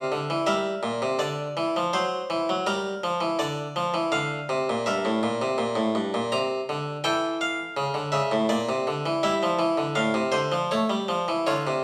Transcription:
Already playing: F4 F5
0.12 D3
0.30 E3
0.47 G3 A#4 E5
0.83 A#2
1.02 C3
1.19 D3 D5
1.57 E3
1.76 F3
1.93 F#3 C5
2.30 E3
2.49 F#3
2.67 G3 A#4
3.04 F3
3.21 E3
3.39 D3 D5
3.76 F3
3.94 E3
4.12 D3 F5
4.49 C3
4.69 A#2
4.86 G2 A#4 E5
5.05 A2
5.23 A#2
5.42 C3
5.58 A#2
5.75 A2
5.95 G2
6.14 A#2
6.32 C3 A#5
6.69 D3
7.04 E3 A4 G5
7.41 F5
7.77 C#3
7.94 D3
8.12 C#3 E5
8.31 A2
8.49 A#2 D5
8.69 C3
8.87 D3
9.06 E3
9.23 G3 E4 E5
9.43 F3
9.59 E3
9.78 D3
9.95 A2 F5
10.14 C3
10.32 D3 C5
10.52 F3
10.71 A3 C#5
10.90 G3
11.09 F3
11.28 E3
11.47 D3 F4 C#5
11.67 C3

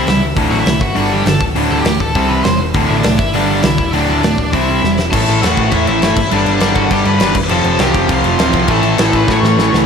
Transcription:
Already playing: E4 E5
0.07 C#2 C3 G3, snare, open hi-hat
0.36 D1 D2 A2 D3, kick, open hi-hat
0.51 A1 F#4 F#5
0.58 E4 E5
0.66 C2 D2 A2, snare, open hi-hat
0.81 G1 F#4 F#5, kick
0.95 G1 G2 D3 G3, open hi-hat
1.13 G4 G5
1.25 G1 G2 D3 A4 A5, snare, open hi-hat
1.40 D1, kick
1.55 D1 D2 A2 D3, open hi-hat
1.70 D1 A4 A5
1.77 G4 G5
1.84 D1 D2 A2, snare, open hi-hat
2.00 D1 A4 A5, kick
2.15 C2 C3 G3 C4, kick, open hi-hat
2.29 B4 B5
2.43 E1 C3 G3 C5 C6, snare, open hi-hat
2.74 D1 D2 A2 D3, kick, open hi-hat
2.89 A1 E4 E5
2.97 D4 D5
3.03 C2 D2 A2, snare, open hi-hat
3.18 G1 E4 E5, kick
3.33 G1 G2 D3 G3 D4 D5, open hi-hat
3.49 D4 D5
3.62 C2 G2 D3 E4 E5, snare, open hi-hat
3.78 D1, kick
3.93 D1 D2 A2 D3 D4 D5, open hi-hat
4.08 D1
4.23 D1 D2 A2, snare, open hi-hat
4.38 D1, kick
4.52 C2 C3 G3 C4 E4 E5, kick, open hi-hat
4.82 E1 C3 G3, snare
4.99 snare
5.11 A1 A2 E3 A3 A4 A5, kick, crash
5.28 A1, crash
5.42 E2 A2 E3 A3 F#4 F#5, snare, crash
5.57 A1, kick, crash
5.71 E2 A2 E3 A3 E4 E5, kick, crash
5.87 A1 E4 E5, crash
6.02 G1 A2 E3 A3, snare, crash
6.16 G1, kick, crash
6.31 G1 G2 D3 G3 D4 D5, crash
6.46 G1, crash
6.60 G1 G2 D3 G3, snare, crash
6.74 G1 F#4 F#5, kick, crash
6.91 G1 G2 D3 G3 G4 G5, kick, crash
7.05 G2 B4 B5, crash
7.20 G1 G2 D3 G3, snare, crash
7.34 F1, kick, crash
7.49 F1 F2 C3 F3 A4 A5, crash
7.64 F1, crash
7.79 C2 F2 C3 F3 G4 G5, snare, crash
7.94 F1, kick, crash
8.09 C2 F2 C3 F3 F4 F5, kick, crash
8.24 F1 F4 F5, crash
8.38 D1 F2 C3 F3, snare, crash
8.52 C2 F2 C3 F3, kick, crash
8.68 A1 A2 E3 A3 A4 A5, kick, crash
8.82 A1, crash
8.98 A1 A2 E3 A3, snare, crash
9.13 A1 B4 B5, kick, crash
9.28 A1 A2 E3 A3 C#5 C#6, kick, snare
9.43 A2 C#5 C#6, snare
9.57 A1 A2 E3 A3, snare
9.70 C#2 E3 A3
9.74 A2, snare

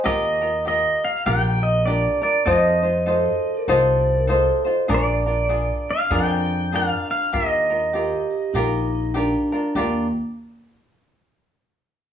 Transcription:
0.04 D#2 F4 G4 A#4 D#5
0.41 F4 A#4
0.65 F4 G4 A#4 D#5
1.05 F5
1.26 A#1 F4 G4 A#4 G5
1.63 D#5
1.86 D4 F4 G4 A#4 D5
2.21 D4 F4 A#4 D5
2.46 F2 D#4 F4 A4 C5 D#5
2.83 D#4 F4 C5
3.06 D#4 F4 A4 C5
3.57 A#4 D5
3.68 C2 D#4 F4 A4 C5
4.17 A#4
4.27 D#4 F4 A4 C5
4.65 D#4 F4 C5
4.88 A#1 D4 F4 G#4 A#4
4.94 D5
5.26 D4 F4 A#4
5.49 D4 F4 G#4 A#4
5.91 F5
6.10 F2 D4 F4 G#4 A#4
6.15 G5
6.72 D4 F4 G#4 A#4 F5
7.11 F5
7.32 D#2 F4 G4 A#4 D#5
7.70 F4 A#4
7.93 F4 G4 A#4
8.31 G4
8.53 A#1 D#4 F4 G4 A#4
9.14 D4 F4 G4 A#4
9.52 D4 F4 A#4
9.75 D#2 A#3 D4 F4 G4 A#4

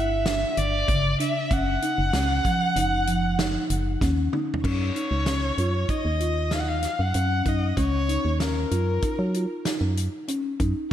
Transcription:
Already playing: G1 E4 E5
0.26 D4, snare, closed hi-hat
0.57 G1 D5, closed hi-hat
0.88 G1 C#3, kick, closed hi-hat
1.20 D4 E5, closed hi-hat
1.51 F#1 C#4 F#5, kick, closed hi-hat
1.82 D#4, closed hi-hat
1.98 F#1
2.13 C#2 C#4, snare, closed hi-hat
2.45 F3, kick, closed hi-hat
2.76 F#1 D#4, closed hi-hat
3.07 F3, closed hi-hat
3.38 D#4, snare, closed hi-hat
3.70 F#1, closed hi-hat
4.01 D#2 C#4, kick, snare, closed hi-hat
4.33 D#4, high tom
4.54 floor tom
4.64 F#2 C#4 C#5, kick, crash
4.95 D#4, closed hi-hat
5.11 C#2
5.26 C#4, snare, closed hi-hat
5.58 F#2 F4, closed hi-hat
5.89 D#4 D#5, kick, closed hi-hat
6.05 D#2
6.20 F4, closed hi-hat
6.51 D#4 F5, snare, closed hi-hat
6.59 F#5
6.68 F5
6.83 snare, closed hi-hat
6.99 F#2 F#5
7.14 F#2 C#4, closed hi-hat
7.45 F#2 D#4 D#5, kick, closed hi-hat
7.77 C#2 C#4 C#5, kick, closed hi-hat
8.09 D#4, closed hi-hat
8.25 D#2
8.40 C#4 A#4, snare, closed hi-hat
8.71 F#2 F4, closed hi-hat
9.02 D#4, kick, closed hi-hat
9.19 F#3
9.34 F4, closed hi-hat
9.65 D#4, snare, closed hi-hat
9.81 F#2
9.97 closed hi-hat
10.28 C#4, closed hi-hat
10.60 F#2 D#4, kick, closed hi-hat

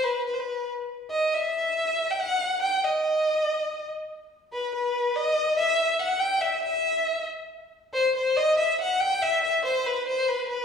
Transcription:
0.03 B4
0.27 B4
0.34 C5
0.40 B4
1.11 D#5
1.34 E5
2.11 G5
2.19 F#5
2.62 G5
2.84 D#5
4.53 B4
4.75 B4
5.16 D#5
5.57 E5
6.00 F#5
6.20 G5
6.41 E5
6.63 E5
7.94 C5
8.15 C5
8.37 D#5
8.58 E5
8.81 F#5
9.00 G5
9.22 E5
9.44 E5
9.65 C5
9.86 B4
10.08 C5
10.28 B4
10.49 B4

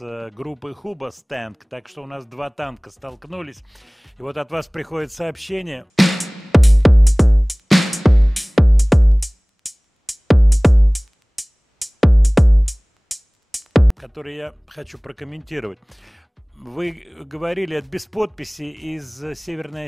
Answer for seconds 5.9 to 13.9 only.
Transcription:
5.99 snare, clap
6.20 closed hi-hat
6.55 kick
6.63 open hi-hat
6.85 kick
7.07 closed hi-hat
7.19 kick, closed hi-hat
7.50 closed hi-hat
7.71 snare, clap
7.93 closed hi-hat
8.06 kick
8.36 open hi-hat
8.58 kick
8.79 closed hi-hat
8.92 kick, closed hi-hat
9.22 closed hi-hat
9.66 closed hi-hat
10.09 closed hi-hat
10.30 kick
10.52 closed hi-hat
10.65 kick, closed hi-hat
10.95 closed hi-hat
11.38 closed hi-hat
11.82 closed hi-hat
12.03 kick
12.25 closed hi-hat
12.37 kick, closed hi-hat
12.68 closed hi-hat
13.11 closed hi-hat
13.54 closed hi-hat
13.76 kick

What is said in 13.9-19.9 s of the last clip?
которое я хочу прокомментировать. Вы говорили от без подписи из э, Северной